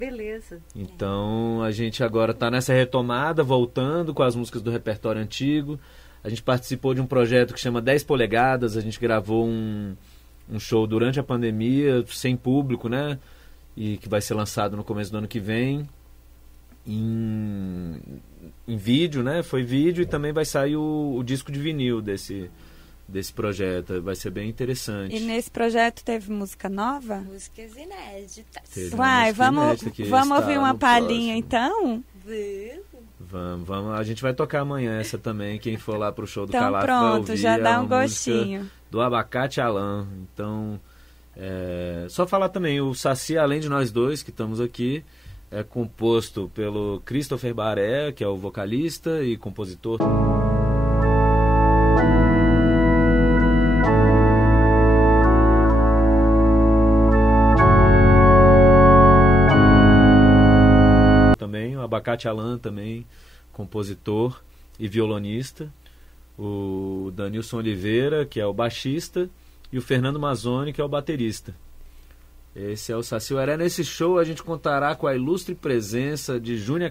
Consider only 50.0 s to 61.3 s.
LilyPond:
<<
  \new Staff \with { instrumentName = "Pipe organ" } { \time 4/4 \key a \lydian \tempo 4 = 64 e'4 a'4 b'4. b'8 | a'4. fis'8 e'4. a'8 | cis''2 fis''2 | }
  \new Staff \with { instrumentName = "Pipe organ" } { \clef bass \time 4/4 \key a \lydian <a,, a, e a cis'>2 <gis,, gis, e b e'>2 | <a,, a, a cis' e'>1 | <fis,, fis, a cis' fis'>2 <gis,, gis, gis bis dis'>2 | }
>>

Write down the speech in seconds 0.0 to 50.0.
beleza. Então, a gente agora está nessa retomada, voltando com as músicas do repertório antigo. A gente participou de um projeto que chama 10 polegadas, a gente gravou um, um show durante a pandemia, sem público, né? E que vai ser lançado no começo do ano que vem. Em, em vídeo, né? Foi vídeo e também vai sair o, o disco de vinil desse, desse projeto. Vai ser bem interessante. E nesse projeto teve música nova? Músicas inéditas. Teve Uai, vamos, vamos ouvir uma palhinha então? Vamos, vamos. A gente vai tocar amanhã essa também. Quem for lá pro show do então, Calaf pronto, vai ouvir. já dá um gostinho. Do Abacate Alan. Então, é, só falar também, o Saci, além de nós dois que estamos aqui, é composto pelo Christopher Baré, que é o vocalista e compositor